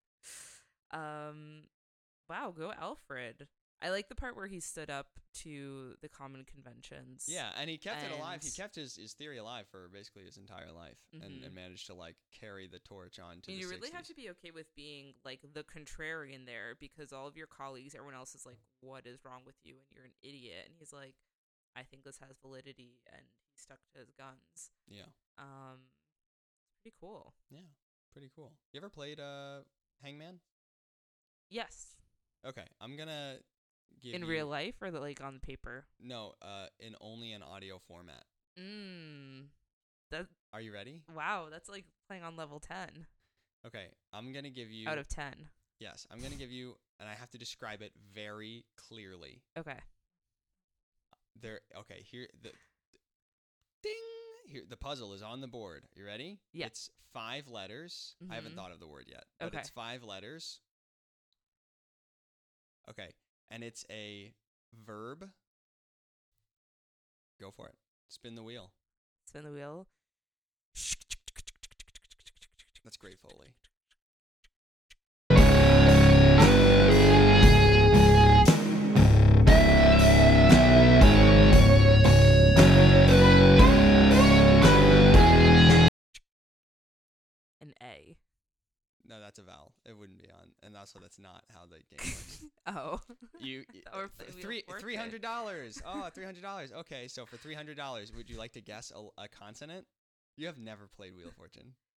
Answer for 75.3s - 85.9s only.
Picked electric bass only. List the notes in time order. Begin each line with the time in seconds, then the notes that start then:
75.38 C#1
76.41 G1
77.44 C#1
77.96 C#1
78.99 C#1
79.48 C#1
80.53 B1
81.02 G#1
81.54 C#1
82.06 C#1
82.57 F#1
83.60 C#1
84.62 G1
85.14 E1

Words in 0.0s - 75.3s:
um, wow, go Alfred. I like the part where he stood up to the common conventions. Yeah, and he kept it alive. He kept his, his theory alive for basically his entire life, and, Mhm. and managed to like carry the torch on to and the you really have to be okay with being like the contrarian there because all of your colleagues, everyone else is like, "What is wrong with you?" and you're an idiot. And he's like, "I think this has validity," and he stuck to his guns. Yeah, Um, it's pretty cool. yeah, pretty cool. You ever played uh Hangman? Yes, Okay, I'm gonna in you- real life or the, like on paper. No, uh, in only an audio format. Mm. That Are you ready? wow, that's like playing on level ten Okay, I'm gonna give you. out of ten. yes, I'm gonna give you, and I have to describe it very clearly. Okay. There. Okay, here the. Ding. Here, the puzzle is on the board. You ready? Yeah. It's five letters. I haven't Mhm. thought of the word yet, but Okay. it's five letters. Okay, and it's a verb. Go for it. Spin the wheel. Spin the wheel. That's great, Foley.